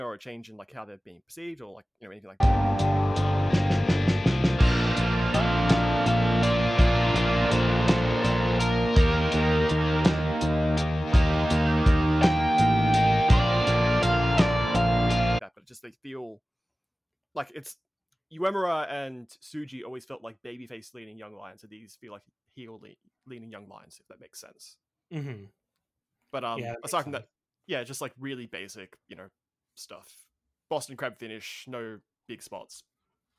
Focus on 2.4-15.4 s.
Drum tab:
CC |------------|x-----------|------------|------------|
HH |x-x-x-------|--x-x-x-x-x-|x-x-x-x-x-x-|x-x-x-x-x-x-|
SD |------oooooo|------o-----|------o-----|------o-----|
BD |o-----------|o-----------|o-----------|o-----------|

CC |------------|------------|
HH |x-x-x-x-x-x-|x-x-x-x-x-x-|
SD |------o-----|------o-----|
BD |o---o-------|o-----------|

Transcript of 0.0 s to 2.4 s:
or a change in like how they're being perceived or like you know anything like